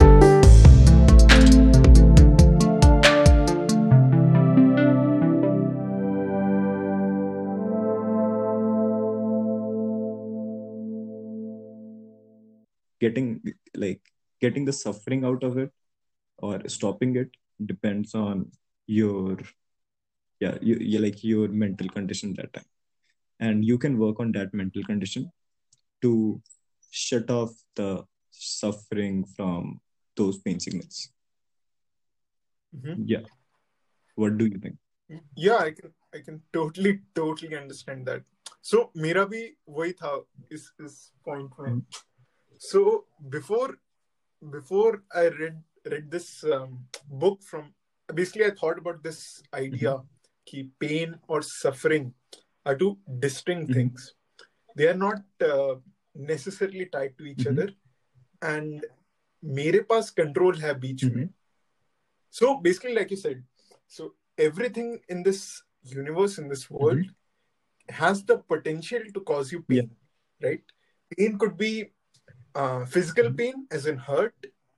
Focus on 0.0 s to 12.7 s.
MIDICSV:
0, 0, Header, 1, 6, 480
1, 0, Start_track
1, 0, Key_signature, 0, "minor"
1, 0, Tempo, 434783
1, 476, Time_signature, 4, 2, 24, 8
1, 13968, End_track
2, 0, Start_track
2, 0, Title_t, "Analog synth pad"
2, 0, Program_c, 0, 89
2, 0, Note_on_c, 0, 55, 81
2, 0, Note_on_c, 0, 67, 75
2, 0, Note_on_c, 0, 71, 73
2, 0, Note_on_c, 0, 74, 89
2, 457, Note_off_c, 0, 55, 0
2, 457, Note_off_c, 0, 67, 0
2, 457, Note_off_c, 0, 71, 0
2, 457, Note_off_c, 0, 74, 0
2, 475, Note_on_c, 0, 69, 73
2, 476, Note_on_c, 0, 57, 77
2, 476, Note_on_c, 0, 76, 89
2, 477, Note_on_c, 0, 72, 72
2, 2377, Note_off_c, 0, 57, 0
2, 2377, Note_off_c, 0, 72, 0
2, 2377, Note_off_c, 0, 76, 0
2, 2396, Note_on_c, 0, 50, 81
2, 2396, Note_on_c, 0, 62, 74
2, 2396, Note_on_c, 0, 77, 90
2, 4277, Note_off_c, 0, 69, 0
2, 4297, Note_off_c, 0, 50, 0
2, 4297, Note_off_c, 0, 62, 0
2, 4297, Note_off_c, 0, 77, 0
2, 4317, Note_on_c, 0, 48, 77
2, 4317, Note_on_c, 0, 60, 72
2, 4318, Note_on_c, 0, 74, 73
2, 4318, Note_on_c, 0, 76, 89
2, 6217, Note_off_c, 0, 48, 0
2, 6218, Note_off_c, 0, 60, 0
2, 6218, Note_off_c, 0, 74, 0
2, 6218, Note_off_c, 0, 76, 0
2, 6235, Note_on_c, 0, 55, 81
2, 6235, Note_on_c, 0, 62, 74
2, 6235, Note_on_c, 0, 71, 72
2, 6235, Note_on_c, 0, 79, 85
2, 8136, Note_off_c, 0, 62, 0
2, 8136, Note_off_c, 0, 79, 0
2, 8137, Note_off_c, 0, 55, 0
2, 8137, Note_off_c, 0, 71, 0
2, 8156, Note_on_c, 0, 69, 71
2, 8157, Note_on_c, 0, 57, 80
2, 8157, Note_on_c, 0, 76, 87
2, 8158, Note_on_c, 0, 72, 75
2, 12734, Note_off_c, 0, 57, 0
2, 12734, Note_off_c, 0, 69, 0
2, 12734, Note_off_c, 0, 76, 0
2, 12735, Note_off_c, 0, 72, 0
2, 13968, End_track
3, 0, Start_track
3, 0, Title_t, "Grand piano"
3, 0, Program_c, 1, 0
3, 0, Note_on_c, 1, 69, 86
3, 222, Note_off_c, 1, 69, 0
3, 236, Note_on_c, 1, 67, 78
3, 464, Note_off_c, 1, 67, 0
3, 13968, End_track
4, 0, Start_track
4, 0, Title_t, "Synth pluck"
4, 0, Program_c, 2, 84
4, 0, Note_on_c, 2, 50, 86
4, 0, Note_on_c, 2, 55, 91
4, 0, Note_on_c, 2, 59, 77
4, 0, Note_on_c, 2, 62, 101
4, 227, Note_off_c, 2, 55, 0
4, 241, Note_on_c, 2, 55, 81
4, 475, Note_off_c, 2, 62, 0
4, 476, Note_off_c, 2, 50, 0
4, 478, Note_off_c, 2, 55, 0
4, 480, Note_off_c, 2, 59, 0
4, 481, Note_on_c, 2, 45, 95
4, 708, Note_on_c, 2, 48, 81
4, 956, Note_on_c, 2, 52, 85
4, 1200, Note_on_c, 2, 57, 87
4, 1442, Note_on_c, 2, 60, 109
4, 1678, Note_off_c, 2, 45, 0
4, 1904, Note_off_c, 2, 48, 0
4, 1917, Note_on_c, 2, 48, 90
4, 2144, Note_off_c, 2, 52, 0
4, 2157, Note_on_c, 2, 52, 84
4, 2397, Note_off_c, 2, 48, 0
4, 2397, Note_off_c, 2, 52, 0
4, 2398, Note_off_c, 2, 57, 0
4, 2399, Note_off_c, 2, 60, 0
4, 2406, Note_on_c, 2, 50, 96
4, 2631, Note_on_c, 2, 53, 80
4, 2873, Note_on_c, 2, 57, 94
4, 3115, Note_on_c, 2, 62, 85
4, 3361, Note_on_c, 2, 74, 105
4, 3601, Note_off_c, 2, 50, 0
4, 3823, Note_off_c, 2, 53, 0
4, 3837, Note_on_c, 2, 53, 92
4, 4058, Note_off_c, 2, 57, 0
4, 4071, Note_on_c, 2, 57, 76
4, 4314, Note_off_c, 2, 57, 0
4, 4316, Note_off_c, 2, 53, 0
4, 4316, Note_off_c, 2, 62, 0
4, 4317, Note_on_c, 2, 48, 94
4, 4319, Note_off_c, 2, 74, 0
4, 4553, Note_on_c, 2, 52, 81
4, 4799, Note_on_c, 2, 55, 88
4, 5047, Note_on_c, 2, 60, 80
4, 5270, Note_on_c, 2, 62, 100
4, 5517, Note_off_c, 2, 48, 0
4, 5745, Note_off_c, 2, 52, 0
4, 5758, Note_on_c, 2, 52, 86
4, 5981, Note_off_c, 2, 55, 0
4, 5994, Note_on_c, 2, 55, 82
4, 6233, Note_off_c, 2, 62, 0
4, 6235, Note_off_c, 2, 55, 0
4, 6237, Note_off_c, 2, 52, 0
4, 6242, Note_off_c, 2, 60, 0
4, 13968, End_track
5, 0, Start_track
5, 0, Title_t, "808-style bass"
5, 0, Program_c, 3, 38
5, 0, Note_on_c, 3, 31, 108
5, 227, Note_off_c, 3, 31, 0
5, 476, Note_on_c, 3, 33, 110
5, 707, Note_off_c, 3, 33, 0
5, 717, Note_on_c, 3, 36, 102
5, 1177, Note_off_c, 3, 36, 0
5, 1197, Note_on_c, 3, 33, 108
5, 2003, Note_off_c, 3, 33, 0
5, 2036, Note_on_c, 3, 33, 102
5, 2382, Note_off_c, 3, 33, 0
5, 13968, End_track
6, 0, Start_track
6, 0, Title_t, "Drums"
6, 236, Note_on_c, 9, 46, 57
6, 346, Note_off_c, 9, 46, 0
6, 476, Note_on_c, 9, 36, 124
6, 476, Note_on_c, 9, 42, 68
6, 476, Note_on_c, 9, 49, 90
6, 587, Note_off_c, 9, 36, 0
6, 587, Note_off_c, 9, 42, 0
6, 587, Note_off_c, 9, 49, 0
6, 717, Note_on_c, 9, 36, 89
6, 827, Note_off_c, 9, 36, 0
6, 956, Note_on_c, 9, 42, 79
6, 1066, Note_off_c, 9, 42, 0
6, 1196, Note_on_c, 9, 42, 50
6, 1197, Note_on_c, 9, 36, 88
6, 1306, Note_off_c, 9, 42, 0
6, 1307, Note_off_c, 9, 36, 0
6, 1316, Note_on_c, 9, 42, 86
6, 1426, Note_off_c, 9, 42, 0
6, 1436, Note_on_c, 9, 42, 42
6, 1437, Note_on_c, 9, 39, 113
6, 1496, Note_off_c, 9, 42, 0
6, 1496, Note_on_c, 9, 42, 54
6, 1547, Note_off_c, 9, 39, 0
6, 1556, Note_off_c, 9, 42, 0
6, 1556, Note_on_c, 9, 42, 61
6, 1616, Note_off_c, 9, 42, 0
6, 1616, Note_on_c, 9, 42, 69
6, 1676, Note_off_c, 9, 42, 0
6, 1676, Note_on_c, 9, 42, 93
6, 1786, Note_off_c, 9, 42, 0
6, 1916, Note_on_c, 9, 42, 59
6, 2026, Note_off_c, 9, 42, 0
6, 2036, Note_on_c, 9, 36, 98
6, 2146, Note_off_c, 9, 36, 0
6, 2156, Note_on_c, 9, 42, 74
6, 2267, Note_off_c, 9, 42, 0
6, 2396, Note_on_c, 9, 42, 68
6, 2397, Note_on_c, 9, 36, 121
6, 2507, Note_off_c, 9, 36, 0
6, 2507, Note_off_c, 9, 42, 0
6, 2637, Note_on_c, 9, 42, 76
6, 2638, Note_on_c, 9, 36, 87
6, 2748, Note_off_c, 9, 36, 0
6, 2748, Note_off_c, 9, 42, 0
6, 2877, Note_on_c, 9, 42, 73
6, 2988, Note_off_c, 9, 42, 0
6, 3117, Note_on_c, 9, 42, 87
6, 3118, Note_on_c, 9, 36, 92
6, 3228, Note_off_c, 9, 36, 0
6, 3228, Note_off_c, 9, 42, 0
6, 3358, Note_on_c, 9, 42, 70
6, 3359, Note_on_c, 9, 39, 118
6, 3468, Note_off_c, 9, 42, 0
6, 3469, Note_off_c, 9, 39, 0
6, 3597, Note_on_c, 9, 42, 92
6, 3598, Note_on_c, 9, 36, 90
6, 3707, Note_off_c, 9, 42, 0
6, 3708, Note_off_c, 9, 36, 0
6, 3837, Note_on_c, 9, 42, 60
6, 3947, Note_off_c, 9, 42, 0
6, 4077, Note_on_c, 9, 42, 75
6, 4187, Note_off_c, 9, 42, 0
6, 13968, End_track
0, 0, End_of_file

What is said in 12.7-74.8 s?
getting like getting the suffering out of it or stopping it depends on your yeah you, you like your mental condition that time and you can work on that mental condition to shut off the suffering from those pain signals mm-hmm. yeah what do you think yeah i can i can totally totally understand that so मेरा भी वही था इस इस point में so before before i read read this um, book from basically i thought about this idea mm-hmm. ki pain or suffering are two distinct mm-hmm. things they are not uh, necessarily tied to each mm-hmm. other and मेरे पास control है बीच में so basically like you said so everything in this universe in this world has the potential to cause you pain yeah. right pain could be uh, physical pain as in hurt